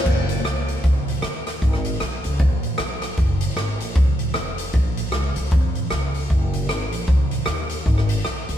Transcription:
0.06 upright bass F#1, kick, crash
0.29 closed hi-hat
0.45 upright bass C#2, cross-stick, closed hi-hat
0.68 closed hi-hat
0.84 upright bass C#2, kick, closed hi-hat
1.08 closed hi-hat
1.22 upright bass D#2, cross-stick, closed hi-hat
1.47 cross-stick, closed hi-hat
1.62 upright bass G#1, kick, closed hi-hat
1.73 cross-stick
1.85 closed hi-hat
2.00 upright bass B1, cross-stick, closed hi-hat
2.24 upright bass C#2, closed hi-hat
2.39 upright bass D#2, kick, closed hi-hat
2.63 closed hi-hat
2.78 upright bass B1, cross-stick, closed hi-hat
3.02 cross-stick, closed hi-hat
3.17 upright bass F#1, kick, closed hi-hat
3.41 closed hi-hat
3.56 upright bass G#1, cross-stick, closed hi-hat
3.80 upright bass A#1, closed hi-hat
3.95 upright bass C#2, kick, closed hi-hat
4.19 closed hi-hat
4.34 upright bass F1, cross-stick, closed hi-hat
4.58 closed hi-hat
4.73 upright bass A#1, kick, closed hi-hat
4.97 closed hi-hat
5.12 upright bass C#2, cross-stick, closed hi-hat
5.36 upright bass C#2, closed hi-hat
5.51 upright bass F2, kick, closed hi-hat
5.75 closed hi-hat
5.90 upright bass C#2, cross-stick, closed hi-hat
6.14 open hi-hat
6.30 upright bass F#1, kick, closed hi-hat
6.53 closed hi-hat
6.69 upright bass G#1, cross-stick, closed hi-hat
6.92 upright bass A#1, closed hi-hat
7.07 upright bass C#2, kick, closed hi-hat
7.31 closed hi-hat
7.46 upright bass D#2, cross-stick, closed hi-hat
7.69 closed hi-hat
7.86 upright bass G#1, kick, closed hi-hat
7.98 cross-stick
8.09 closed hi-hat
8.25 upright bass B1, cross-stick, closed hi-hat
8.49 upright bass C#2, closed hi-hat

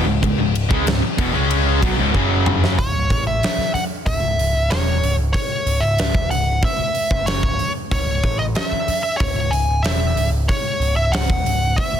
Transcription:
0.06 picked electric bass C#1, distorted electric guitar C#2 G#2
0.23 picked electric bass C#1, distorted electric guitar C#2 G#2, kick, ride
0.38 picked electric bass C#1, distorted electric guitar C#2 G#2
0.56 ride
0.69 picked electric bass C#2, distorted electric guitar C#3 G#3, kick
0.86 picked electric bass C#1, distorted electric guitar C#2 G#2, snare, ride
1.01 muted overdriven electric guitar stroke, muted picked electric bass stroke, muted distorted electric guitar stroke
1.18 picked electric bass E1, distorted electric guitar E2 B2, kick, ride
1.33 picked electric bass C#2, distorted electric guitar C#3 G#3 C#4
1.51 ride
1.81 picked electric bass B1, distorted electric guitar B2 F#3, kick, ride
1.98 picked electric bass C#1, distorted electric guitar C#2 G#2
2.14 picked electric bass F#1, distorted electric guitar F#2 C#3 F#3, kick
2.46 mid tom
2.64 snare
2.79 picked electric bass C#1, lead electric guitar C#5, kick, open hi-hat
2.94 picked electric bass C#1
3.10 picked electric bass A1, kick, open hi-hat
3.27 lead electric guitar E5
3.43 muted picked electric bass stroke, snare, open hi-hat
3.58 muted picked electric bass stroke, snare
3.74 lead electric guitar F#5, muted picked electric bass stroke, open hi-hat
4.06 picked electric bass C#1, lead electric guitar E5, kick, open hi-hat
4.23 picked electric bass C#1
4.39 picked electric bass C#1, open hi-hat
4.55 picked electric bass C#1
4.70 picked electric bass E1, lead electric guitar C#5, snare, open hi-hat
5.03 picked electric bass C#1, open hi-hat
5.19 picked electric bass C#1
5.33 lead electric guitar C#5, muted picked electric bass stroke, kick, open hi-hat
5.66 picked electric bass C#1, open hi-hat
5.80 picked electric bass C#1, lead electric guitar E5
5.98 picked electric bass C#1, snare, open hi-hat
6.15 picked electric bass D#1, kick
6.30 picked electric bass C#1, lead electric guitar F#5, open hi-hat
6.63 lead electric guitar E5, kick, open hi-hat
6.79 muted picked electric bass stroke
6.95 open hi-hat
7.11 picked electric bass F#1, kick
7.26 lead electric guitar C#5, snare, open hi-hat
7.43 picked electric bass C#1, kick
7.59 open hi-hat
7.91 picked electric bass C#1, lead electric guitar C#5, kick, open hi-hat
8.07 picked electric bass C#1
8.24 picked electric bass A1, kick, open hi-hat
8.39 lead electric guitar D#5
8.55 lead electric guitar D#5, muted picked electric bass stroke, snare, open hi-hat
8.67 lead electric guitar E5
8.72 muted picked electric bass stroke
8.88 muted picked electric bass stroke, open hi-hat
9.03 lead electric guitar E5
9.17 picked electric bass C#1, lead electric guitar C#5, kick, open hi-hat
9.36 picked electric bass C#1
9.51 picked electric bass C#1, lead electric guitar G#5, open hi-hat
9.69 picked electric bass C#1
9.83 picked electric bass E1, lead electric guitar E5, snare, open hi-hat
10.16 picked electric bass C#1, open hi-hat
10.32 picked electric bass C#1
10.48 lead electric guitar C#5, muted picked electric bass stroke, kick, open hi-hat
10.80 picked electric bass C#1, open hi-hat
10.96 picked electric bass C#1, lead electric guitar E5
11.12 picked electric bass C#1, lead electric guitar F#5, snare, open hi-hat
11.30 picked electric bass D#1, kick
11.45 picked electric bass C#1, open hi-hat
11.76 lead electric guitar E5, kick, open hi-hat
11.94 muted picked electric bass stroke

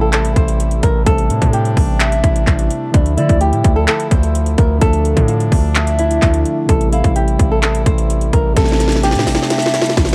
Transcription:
Already playing: 808-style bass A1, tine electric piano C3 G3 A3 E4, french horn section C3 G3 A3 E4
0.01 nylon-string guitar A4
0.13 nylon-string guitar A4, clap, closed hi-hat
0.25 closed hi-hat
0.36 808-style bass A1, nylon-string guitar C5, kick, closed hi-hat
0.48 closed hi-hat
0.60 closed hi-hat
0.71 closed hi-hat
0.83 808-style bass A1, nylon-string guitar A#4, kick, closed hi-hat
1.04 808-style bass A1, tine electric piano C3 G3 A3, french horn section D4, nylon-string guitar A4, kick, closed hi-hat
1.10 tine electric piano C4
1.18 closed hi-hat
1.30 808-style bass A2, closed hi-hat
1.42 808-style bass A2, kick, closed hi-hat
1.53 nylon-string guitar G4, closed hi-hat
1.65 closed hi-hat
1.77 808-style bass A1, kick, open hi-hat
2.00 soft synth lead E5, clap, closed hi-hat
2.12 closed hi-hat
2.24 808-style bass A1, nylon-string guitar E4, kick, closed hi-hat
2.36 closed hi-hat
2.47 808-style bass A1, kick, clap, closed hi-hat
2.59 closed hi-hat
2.71 closed hi-hat
2.91 808-style bass D2, tine electric piano D3 F3 A3, french horn section D3 F3 E4, nylon-string guitar D4, kick, closed hi-hat
2.97 tine electric piano E4
3.06 closed hi-hat
3.17 808-style bass D3, nylon-string guitar E4, soft synth lead D5, closed hi-hat
3.29 808-style bass D2, kick, closed hi-hat
3.41 nylon-string guitar G4, closed hi-hat
3.53 808-style bass A2, closed hi-hat
3.64 808-style bass D2, kick, closed hi-hat
3.76 nylon-string guitar A4
3.88 nylon-string guitar A4, clap, closed hi-hat
4.00 closed hi-hat
4.11 808-style bass D2, nylon-string guitar C5, kick, closed hi-hat
4.23 closed hi-hat
4.35 closed hi-hat
4.46 closed hi-hat
4.58 808-style bass D2, nylon-string guitar A#4, kick, closed hi-hat
4.79 808-style bass D2, tine electric piano D3 F3 A3, french horn section D4, nylon-string guitar A4, kick, closed hi-hat
4.84 tine electric piano E5
4.93 closed hi-hat
5.05 closed hi-hat
5.17 808-style bass A2, kick, closed hi-hat
5.28 nylon-string guitar F4, closed hi-hat
5.40 closed hi-hat
5.52 808-style bass D2, kick, open hi-hat
5.75 soft synth lead E5, clap, closed hi-hat
5.87 closed hi-hat
5.99 nylon-string guitar E4, closed hi-hat
6.11 closed hi-hat
6.21 808-style bass D2, tine electric piano D3 F3 A3 D4, kick, clap, closed hi-hat
6.34 closed hi-hat
6.45 closed hi-hat
6.66 808-style bass A1, tine electric piano C3 G3 A3, french horn section C3 G3 A3 E4, nylon-string guitar A4, kick, closed hi-hat
6.72 tine electric piano E4
6.81 closed hi-hat
6.92 nylon-string guitar E4, soft synth lead F5, closed hi-hat
7.04 808-style bass A1, kick, closed hi-hat
7.16 nylon-string guitar G4, closed hi-hat
7.28 closed hi-hat
7.39 808-style bass A1, kick, closed hi-hat
7.51 nylon-string guitar A4
7.62 nylon-string guitar A4, clap, closed hi-hat
7.75 closed hi-hat
7.86 808-style bass A1, nylon-string guitar C5, kick, closed hi-hat
7.98 closed hi-hat
8.10 closed hi-hat
8.21 closed hi-hat
8.33 808-style bass A1, nylon-string guitar A#4, kick, closed hi-hat
8.54 808-style bass A1, tine electric piano C3 G3 A3, french horn section D4, nylon-string guitar A4, kick, snare, closed hi-hat
8.60 tine electric piano C4
8.64 snare, closed hi-hat
8.72 snare
8.80 snare, closed hi-hat
8.88 snare
8.92 snare, closed hi-hat
9.03 nylon-string guitar G4, snare, closed hi-hat
9.11 808-style bass A2, snare
9.15 snare, closed hi-hat
9.27 808-style bass A1, snare, open hi-hat
9.35 snare
9.43 snare
9.50 soft synth lead E5, snare, closed hi-hat
9.58 snare
9.62 snare, closed hi-hat
9.74 nylon-string guitar E4, snare, closed hi-hat
9.82 snare
9.86 snare, closed hi-hat
9.97 808-style bass A1, kick, snare, closed hi-hat
10.05 snare, closed hi-hat

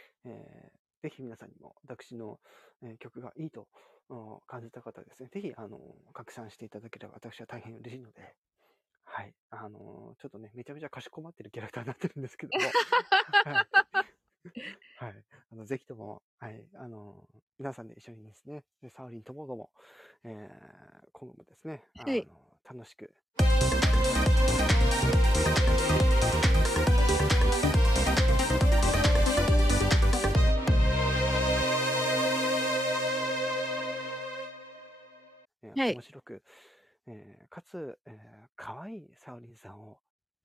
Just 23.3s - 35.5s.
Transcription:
23.39 string section C3 G3 A#3 D4 D#4, violin section C4 C5, supersaw synth D#5 G5, kick, closed hi-hat
23.50 supersaw synth C5, closed hi-hat
23.61 analog synth bass C2, supersaw synth C5, open hi-hat
23.72 analog synth bass C2, supersaw synth C5, cross-stick, closed hi-hat
23.83 violin section C4 C5, supersaw synth D#5 G5, kick, clap, closed hi-hat
23.93 analog synth bass C2, supersaw synth C5, cross-stick, closed hi-hat
24.04 supersaw synth C5, open hi-hat
24.15 analog synth bass C2, supersaw synth D#5 G5, closed hi-hat
24.26 violin section C4 C5, supersaw synth C5, kick, closed hi-hat
24.37 supersaw synth C5, closed hi-hat
24.48 analog synth bass A#1, supersaw synth C5, open hi-hat
24.59 analog synth bass C2, supersaw synth D#5 G5, closed hi-hat
24.70 violin section A#3 A#4, supersaw synth C5, kick, clap, closed hi-hat
24.80 analog synth bass C2, supersaw synth C5, closed hi-hat
24.91 supersaw synth G5 A#5, open hi-hat
25.02 analog synth bass C2, supersaw synth A#4, closed hi-hat
25.13 string section D#3 F4 G4 A#4, violin section C4 C5, supersaw synth A#4, kick, closed hi-hat
25.24 supersaw synth G5 A#5, closed hi-hat
25.35 analog synth bass D#2, supersaw synth A#4, open hi-hat
25.46 analog synth bass D#2, supersaw synth D#5 G5, cross-stick, closed hi-hat
25.56 supersaw synth A#4, kick, clap, closed hi-hat
25.67 analog synth bass D#2, supersaw synth A#4, cross-stick, closed hi-hat
25.78 supersaw synth A#4, open hi-hat
25.89 analog synth bass D#2, supersaw synth G4 D#5, closed hi-hat
26.00 supersaw synth A#4, kick, closed hi-hat
26.11 supersaw synth A#4, closed hi-hat
26.22 analog synth bass A#1, supersaw synth D#5 G5, open hi-hat
26.32 analog synth bass D#2, supersaw synth A#4, closed hi-hat
26.43 supersaw synth A#4, kick, clap, closed hi-hat
26.54 analog synth bass D#2, supersaw synth D#5 G5, closed hi-hat
26.65 supersaw synth A#4, cross-stick, open hi-hat
26.76 analog synth bass D#2, supersaw synth A#4, cross-stick, closed hi-hat
26.87 string section G3 B3 D4, violin section B3 B4, synth arpeggio sound B3, supersaw synth B4 G5, kick, closed hi-hat
26.98 synth arpeggio sound D4, supersaw synth G4, closed hi-hat
27.09 analog synth bass D2, supersaw synth G4, synth arpeggio sound G4, open hi-hat
27.19 analog synth bass D2, supersaw synth G4, cross-stick, closed hi-hat
27.30 violin section B3 B4, supersaw synth B4 G5, synth arpeggio sound B4, kick, clap, closed hi-hat
27.41 analog synth bass D2, supersaw synth G4, cross-stick, closed hi-hat
27.52 synth arpeggio sound B3, supersaw synth G4, open hi-hat
27.63 analog synth bass D2, synth arpeggio sound D4, supersaw synth D#5 G5, closed hi-hat
27.74 string section C3 G3 A#3 D#4, violin section A#3 A#4, synth arpeggio sound D#4, supersaw synth C5, kick, closed hi-hat
27.85 supersaw synth C5, closed hi-hat
27.95 analog synth bass C2, supersaw synth C5, open hi-hat
28.06 analog synth bass C2, synth arpeggio sound G4, supersaw synth D#5 G5, closed hi-hat
28.17 violin section C4 C5, supersaw synth C5, kick, clap, closed hi-hat
28.28 analog synth bass C2, synth arpeggio sound A#3, supersaw synth C5, closed hi-hat
28.39 synth arpeggio sound C4, supersaw synth G5 A#5, open hi-hat
28.50 analog synth bass C2, synth arpeggio sound D#4, supersaw synth C5, closed hi-hat
28.61 string section G#3 F4 G4, synth arpeggio sound C4, violin section D4 D5, supersaw synth C5, kick, closed hi-hat
28.72 synth arpeggio sound F4, supersaw synth G5 A#5, closed hi-hat
28.83 analog synth bass F1, synth arpeggio sound G4, supersaw synth C5, open hi-hat
28.93 analog synth bass F1, supersaw synth D#5 G5, cross-stick, closed hi-hat
29.04 synth arpeggio sound G#4, supersaw synth C5, kick, clap, closed hi-hat
29.15 analog synth bass F1, supersaw synth C5, cross-stick, closed hi-hat
29.26 synth arpeggio sound C4, supersaw synth C5, open hi-hat
29.37 analog synth bass F1, synth arpeggio sound F4, supersaw synth B4 D5, closed hi-hat
29.48 string section B3 D4, synth arpeggio sound G4, supersaw synth G4, kick, closed hi-hat
29.59 supersaw synth G4, closed hi-hat
29.70 analog synth bass G1, synth arpeggio sound B3, supersaw synth B4 D5, open hi-hat
29.80 analog synth bass G1, synth arpeggio sound G4, supersaw synth G4, closed hi-hat
29.91 supersaw synth G4, kick, clap, closed hi-hat
30.02 analog synth bass G2, supersaw synth G4 B4, synth arpeggio sound D5, closed hi-hat
30.13 synth arpeggio sound B3, supersaw synth G4, cross-stick, open hi-hat
30.24 analog synth bass G1, synth arpeggio sound G4, supersaw synth G4, cross-stick, closed hi-hat
30.35 analog synth bass C2, string section C3 C4 D#4 A#4, synth arpeggio sound A#3, supersaw synth C5, violin section D#5, kick
30.67 analog synth bass C2, synth arpeggio sound A#3, supersaw synth C5, violin section D#5, kick

